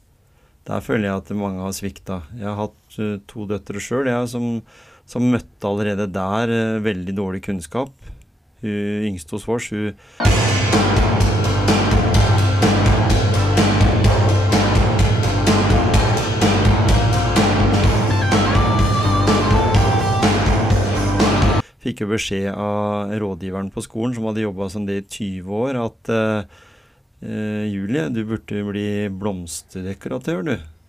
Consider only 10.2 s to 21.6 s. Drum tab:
CC |x---------------|----------------|----------------|----------------|
RD |--x-x-x-x-x-x-x-|x-x-x-x-x-x-x-x-|x-x-x-x-x-x-x-x-|x-x-x-x-x-x-x---|
HH |----------------|----------------|----------------|----------------|
SD |----o-------o---|----o-------o---|----o-------o---|----o-------o--o|
BD |o-----o-o-----o-|o-----o-o-----o-|o-----o-o-----o-|o-----o-o-----o-|

CC |----------------|----------------|
RD |----------------|----------------|
HH |o-o-o-o-o-o-o-o-|o-o-o-o-o-o-o-o-|
SD |----o----o--o---|----o----o--o---|
BD |o-----o-o-----o-|o-----o-o-----o-|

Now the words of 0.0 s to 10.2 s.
Der føler jeg at mange har svikta. Jeg har hatt eh, to døtre sjøl som, som møtte allerede der eh, veldig dårlig kunnskap. Hun yngste hos oss hun